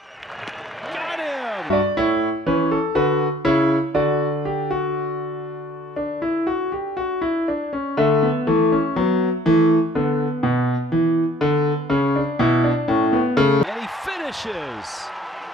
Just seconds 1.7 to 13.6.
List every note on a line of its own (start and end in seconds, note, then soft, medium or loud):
1.73 1.97 D5 medium
1.97 2.28 A2 medium
1.97 2.27 E4 medium
1.97 2.27 C#5 medium
2.46 2.77 E3 medium
2.46 2.77 C#4 medium
2.46 2.70 B4 medium
2.71 2.95 A4 medium
2.95 3.26 D3 medium
2.95 3.26 F#4 medium
2.95 3.26 B4 medium
3.45 3.76 C#3 medium
3.45 3.76 E4 loud
3.45 3.76 C#5 medium
3.94 7.43 D3 medium
3.94 4.26 F#4 medium
3.94 7.43 D5 medium
4.45 4.70 G4 medium
4.71 5.93 F#4 medium
5.96 6.21 D4 medium
6.22 6.46 E4 medium
6.47 6.71 F#4 medium
6.72 6.96 G4 medium
6.97 7.21 F#4 medium
7.22 7.46 E4 medium
7.48 7.72 D4 medium
7.73 7.97 C#4 medium
7.97 8.28 D3 loud
7.97 8.22 A3 medium
7.97 13.63 E5 medium
8.23 8.47 B3 medium
8.47 8.78 E3 medium
8.47 8.71 A3 medium
8.72 8.96 C#4 medium
8.96 9.27 F#3 medium
8.96 9.27 B3 medium
9.46 9.77 E3 loud
9.46 9.77 A3 medium
9.95 10.26 D3 medium
9.95 11.86 B3 medium
10.43 10.74 B2 medium
10.92 11.22 E3 medium
11.41 11.71 D3 loud
11.90 12.20 C#3 medium
11.90 12.14 C#4 medium
12.16 12.39 D4 medium
12.39 12.70 B2 loud
12.39 12.63 E4 medium
12.64 12.88 D4 medium
12.88 13.19 A2 loud
12.88 13.12 C#4 medium
13.13 13.37 B3 medium
13.37 13.63 C#3 loud
13.37 13.61 A3 medium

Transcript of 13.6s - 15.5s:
And he finishes!